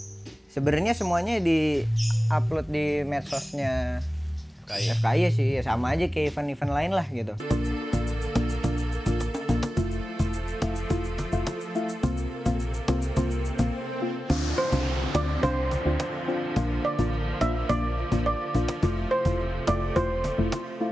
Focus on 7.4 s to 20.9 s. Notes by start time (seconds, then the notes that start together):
Already playing: D3 A4
7.50 A#1 A#3 D4 F4, cajon bass, shaker
7.65 shaker
7.92 A1 A#3 D4 F4, cajon bass, shaker
8.07 shaker
8.21 shaker
8.35 A#1 A#3 D4 F4, cajon slap
8.49 shaker
8.64 A#1 A#3 D4 F4, cajon bass, shaker
8.78 shaker
8.92 shaker
9.06 A1 A#3 D4 F4, cajon bass, shaker
9.20 cajon slap, shaker
9.34 high timbale, shaker
9.48 A#1 A#3 D4 F4, cajon bass, high timbale, shaker
9.63 cajon slap, shaker
9.77 F1 F3 A3 E4 F4, cajon bass, shaker
9.91 shaker
10.19 E1 A3 E4 F4, cajon bass, shaker
10.34 shaker
10.48 shaker
10.62 F1 A3 E4 F4, cajon slap
10.76 shaker
10.90 E1 A3 E4 F4, cajon bass, shaker
11.04 shaker
11.18 cajon bass, cajon slap, shaker
11.32 F1 A3 E4 F4, shaker
11.47 cajon slap, shaker
11.61 shaker
11.75 A3 E4 F4, shaker
11.89 shaker
12.03 C2 C3 A#3 C4 F4, cajon bass, swell, shaker
12.17 shaker
12.46 A#1 A#3 C4 F4, cajon bass, shaker
12.60 shaker
12.74 shaker
12.88 C2 A#3 C4 F4, cajon slap
13.02 shaker
13.16 C2 A#3 C4 F4, cajon bass, shaker
13.31 shaker
13.45 shaker
13.59 A#1 A#3 C4 F4, cajon bass, shaker
14.01 A#3 C4 F4
14.29 D2 D3 F3 C4 D4 F4, cajon bass, downlifter
14.58 C5, cajon slap
14.72 C2 C4 D4 F4, cajon bass
14.87 cajon slap
15.14 D2 C4 D4 F4 D5, cajon slap
15.43 C2 C4 D4 F4 C5, cajon bass
15.71 cajon bass, cajon slap
15.85 D2 C4 D4 F4
16.00 cajon slap
16.28 C4 D4 F4, cajon slap
16.56 A#1 A#3 D4 F4, cajon bass
16.70 cajon slap
16.85 D5, cajon slap
16.98 A1 A#3 D4 F4, cajon bass
17.13 cajon slap
17.41 A#1 A#3 D4 F4 E5, cajon slap
17.69 A#1 A#3 D4 F4 D5, cajon bass
17.98 cajon slap
18.11 A1 A#3 D4 F4, cajon bass
18.26 D5, cajon slap
18.54 A#1 A#3 D4 F4, cajon bass
18.68 cajon slap
18.82 F1 C3 A3 E4 F4, cajon bass
18.97 cajon slap
19.11 C5, cajon slap
19.25 E1 A3 E4 F4, cajon bass
19.39 cajon slap
19.67 F1 A3 E4 F4 D5, cajon slap
19.95 E1 A3 E4 F4 C5, cajon bass
20.24 cajon bass, cajon slap
20.38 F1 A3 E4 F4
20.52 cajon slap
20.80 A3 E4 F4, cajon slap